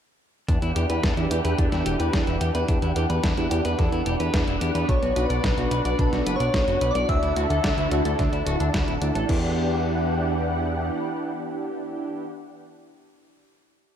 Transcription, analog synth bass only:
0.48 0.58 E2 loud
0.62 0.72 E2 medium
0.76 0.86 E2 loud
0.90 1.00 E2 medium
1.04 1.13 E2 loud
1.17 1.27 E2 medium
1.31 1.41 E2 medium
1.45 1.55 E2 medium
1.59 1.68 E2 loud
1.72 1.82 E2 medium
1.86 1.96 E1 medium
2.00 2.10 E2 medium
2.14 2.24 E2 medium
2.27 2.37 E1 medium
2.41 2.51 E2 medium
2.55 2.65 E2 medium
2.69 2.79 E2 loud
2.82 2.92 E2 medium
2.96 3.06 E2 medium
3.10 3.20 E2 medium
3.24 3.34 E2 loud
3.37 3.47 E2 medium
3.51 3.61 E2 medium
3.65 3.75 E2 medium
3.79 3.89 E2 loud
3.92 4.02 E2 medium
4.06 4.16 E1 medium
4.20 4.30 E2 medium
4.34 4.44 E2 medium
4.47 4.57 E1 medium
4.61 4.71 E2 medium
4.75 4.85 E2 medium
4.89 4.99 B1 loud
5.02 5.12 B1 medium
5.16 5.26 B1 medium
5.30 5.40 B1 medium
5.44 5.54 B1 loud
5.57 5.67 B1 medium
5.71 5.81 B1 medium
5.85 5.95 B1 medium
5.99 6.09 B1 loud
6.12 6.22 B1 medium
6.26 6.36 F#1 medium
6.40 6.50 B1 medium
6.54 6.64 B1 loud
6.67 6.78 F#1 medium
6.81 6.91 B1 medium
6.95 7.05 B1 medium
7.09 7.19 D2 loud
7.23 7.33 D2 medium
7.36 7.46 D2 medium
7.50 7.60 D2 medium
7.64 7.74 D2 loud
7.78 7.88 D2 medium
7.91 8.01 D2 loud
8.05 8.15 D2 medium
8.19 8.29 D2 loud
8.33 8.43 D2 medium
8.46 8.56 D1 medium
8.60 8.70 D2 medium
8.74 8.84 D2 loud
8.88 8.98 D1 medium
9.02 9.12 D2 medium
9.15 9.25 A1 medium
9.29 10.90 E2 loud

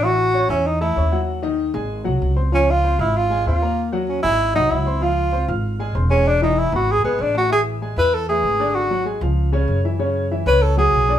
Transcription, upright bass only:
0.00 0.44 A1 loud
0.49 0.93 E2 loud
0.97 1.69 D#2 medium
1.74 2.03 G#1 loud
2.06 2.20 C2 medium
2.22 2.94 C#2 medium
2.99 3.43 G#1 loud
3.46 4.18 D#2 medium
4.24 4.53 G#1 loud
4.56 4.70 C2 medium
4.71 5.43 C#2 medium
5.48 5.92 G#1 loud
5.95 6.67 E1 loud
6.72 7.01 G#1 loud
7.03 7.18 G#1 medium
7.19 7.91 A1 loud
7.96 8.40 E2 loud
8.43 9.16 G#1 medium
9.21 9.65 C#2 loud
9.68 10.40 F#2 medium
10.46 10.90 C#2 loud
10.93 11.18 B1 medium

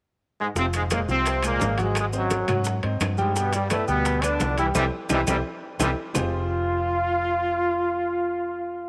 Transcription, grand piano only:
0.56 0.85 F3 medium
0.56 0.85 F4 medium
0.56 0.85 F5 medium
0.91 1.05 G#3 medium
0.91 1.06 G#4 medium
0.91 1.06 C5 medium
1.09 1.37 F3 medium
1.09 1.37 F4 medium
1.09 1.38 F5 medium
1.44 1.58 G#3 medium
1.44 1.58 G#4 medium
1.44 1.58 C5 medium
1.61 1.75 G#3 medium
1.61 1.75 G#4 medium
1.61 1.75 C5 medium
1.78 2.07 F#3 medium
1.78 2.07 F#4 medium
1.78 2.07 F#5 medium
2.13 2.42 C4 medium
2.13 2.42 C5 medium
2.13 2.42 D#5 medium
2.48 2.77 F#3 medium
2.48 2.77 F#4 medium
2.48 2.77 F#5 medium
2.83 3.12 C4 medium
2.83 3.12 C5 medium
2.83 3.12 D#5 medium
3.18 3.32 G3 medium
3.18 3.32 G4 medium
3.18 3.33 G5 medium
3.35 3.64 G3 medium
3.35 3.64 G4 medium
3.35 3.64 G5 medium
3.70 3.85 B3 medium
3.70 3.85 B4 medium
3.70 3.85 D5 medium
3.88 4.17 G3 medium
3.88 4.17 G4 medium
3.88 4.17 G5 medium
4.24 4.38 B3 medium
4.24 4.38 B4 medium
4.24 4.38 D5 medium
4.41 4.55 B3 medium
4.41 4.55 B4 medium
4.41 4.55 D5 medium
4.59 4.73 G3 medium
4.59 4.73 G4 medium
4.59 4.73 G5 medium
4.75 4.86 E4 loud
4.75 4.86 G4 loud
4.75 4.86 C5 loud
5.10 5.21 E4 medium
5.10 5.21 G4 loud
5.10 5.21 C5 loud
5.27 5.39 E4 loud
5.27 5.39 G4 medium
5.27 5.39 C5 medium
5.79 5.91 E4 loud
5.79 5.91 G4 medium
5.79 5.91 C5 medium
6.14 8.89 F3 medium
6.14 8.89 C4 medium
6.14 8.89 F4 medium
6.14 8.89 G4 medium
6.14 8.89 G#4 medium
6.14 8.89 C5 loud

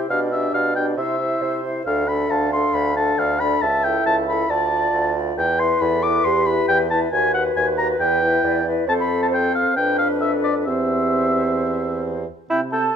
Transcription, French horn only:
0.10 0.32 D4 soft
0.32 0.75 D4 soft
0.76 0.97 D4 soft
0.97 1.19 E4 soft
1.20 1.63 E4 soft
1.64 1.86 E4 soft
1.86 2.07 D4 soft
2.08 2.51 D4 soft
2.53 2.95 D4 soft
2.96 3.39 D4 soft
3.41 3.62 D4 soft
3.85 4.27 E4 soft
4.28 4.49 E4 soft
4.50 4.71 F4 soft
4.72 5.15 F4 soft
5.15 5.37 F4 soft
5.59 6.02 E4 soft
6.04 6.46 E4 soft
6.47 6.90 E4 soft
6.91 7.11 E4 soft
7.12 7.33 F#4 soft
7.33 7.77 F#4 soft
7.78 7.99 F#4 soft
7.99 8.21 E4 soft
8.22 8.65 E4 soft
8.66 8.88 E4 soft
8.88 9.78 C4 soft
9.77 10.69 D4 medium
10.67 12.28 C4 soft
12.51 12.90 C3 soft

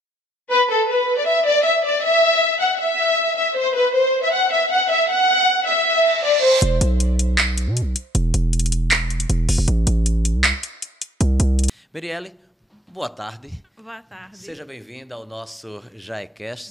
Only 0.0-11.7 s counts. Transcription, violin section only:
0.51 0.66 B4 loud
0.70 0.85 A4 medium
0.89 1.16 B4 medium
1.18 1.25 D5 medium
1.27 1.43 E5 medium
1.46 1.62 D5 medium
1.65 1.81 E5 medium
1.84 2.00 D5 medium
2.03 2.57 E5 loud
2.61 2.76 F#5 medium
2.80 3.34 E5 medium
3.37 3.53 E5 medium
3.56 3.72 C5 medium
3.76 3.91 B4 medium
3.95 4.21 C5 medium
4.23 4.31 E5 medium
4.33 4.48 F#5 medium
4.52 4.67 E5 medium
4.71 4.86 F#5 medium
4.90 5.06 E5 medium
5.09 5.63 F#5 loud
5.66 6.20 E5 medium
6.24 6.39 D5 medium
6.43 6.58 C5 medium

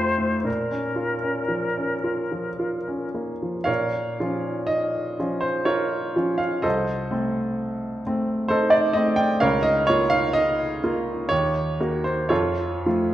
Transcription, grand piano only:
0.00 0.43 F2 soft
0.00 0.18 A3 soft
0.00 0.36 F4 soft
0.18 0.46 A3 soft
0.44 3.63 A#2 soft
0.71 1.14 C#4 soft
0.96 1.40 F4 soft
1.22 1.67 C#4 soft
1.48 1.93 F3 soft
1.77 2.21 C#4 soft
2.04 2.48 F4 soft
2.32 2.76 F3 soft
2.59 3.03 F4 soft
2.88 3.32 C#4 soft
3.14 3.58 A#3 soft
3.42 3.68 F3 soft
3.64 4.17 A#2 soft
3.64 4.64 A#4 soft
3.64 4.64 C#5 soft
3.64 4.67 F5 medium
4.20 5.16 F3 soft
4.20 5.16 C#4 soft
4.20 5.17 F4 soft
4.67 5.43 D#5 medium
5.20 6.13 F3 soft
5.20 6.13 C#4 soft
5.20 5.64 F4 soft
5.41 5.67 C5 medium
5.65 6.15 F4 medium
5.65 6.36 A#4 soft
5.65 6.39 C#5 medium
6.16 6.60 F3 soft
6.16 6.61 C#4 soft
6.16 6.61 F4 soft
6.38 6.63 F5 medium
6.62 7.11 C2 soft
6.62 8.47 A4 medium
6.62 8.47 C5 medium
6.62 8.51 D#5 medium
7.11 8.01 A3 soft
7.11 8.02 C4 soft
8.07 8.93 A3 soft
8.07 8.93 C4 soft
8.48 8.72 D#4 medium
8.48 8.72 A4 medium
8.48 8.73 C5 medium
8.70 8.95 D5 medium
8.93 9.38 A3 soft
8.93 9.38 C4 soft
8.93 9.18 D#5 medium
9.16 9.41 G5 medium
9.40 9.88 C#2 medium
9.40 9.64 A#4 medium
9.40 9.63 C#5 medium
9.40 9.65 F5 medium
9.63 9.88 D#5 medium
9.87 10.79 A#3 soft
9.87 10.79 F4 soft
9.87 10.11 C#5 medium
10.10 10.35 F5 medium
10.33 11.30 D#5 medium
10.84 11.27 A#3 soft
10.84 11.27 F4 soft
11.29 11.78 D#2 medium
11.29 12.04 C#5 medium
11.80 12.27 A#3 soft
11.80 12.27 F#4 soft
12.04 12.30 C5 medium
12.29 12.82 F2 soft
12.29 12.85 F4 medium
12.29 13.13 A4 medium
12.29 13.13 C#5 medium
12.86 13.13 F3 soft
12.86 13.13 A3 soft
12.86 13.13 F4 soft

